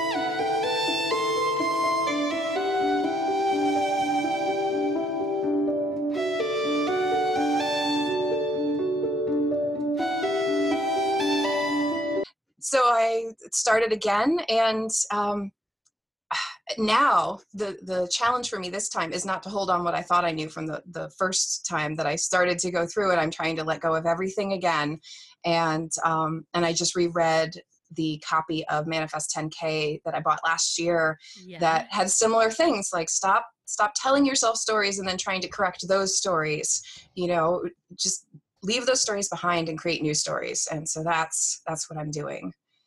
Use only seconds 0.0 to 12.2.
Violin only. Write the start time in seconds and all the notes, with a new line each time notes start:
Already playing: B5
0.14 F#5
0.39 G5
0.63 A5
1.10 C6
1.58 C6
2.07 D5
2.31 E5
2.56 F#5
3.03 G5
6.15 E5
6.39 D5
6.87 F#5
7.36 G5
7.60 A5
9.99 F#5
10.23 E5
10.72 G5
11.20 A5
11.44 B5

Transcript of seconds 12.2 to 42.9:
so I started again and um, now the the challenge for me this time is not to hold on what I thought I knew from the the first time that I started to go through it. I'm trying to let go of everything again and um, and I just reread the copy of Manifest 10K that I bought last year yeah. that had similar things like stop stop telling yourself stories and then trying to correct those stories you know just leave those stories behind and create new stories and so that's that's what i'm doing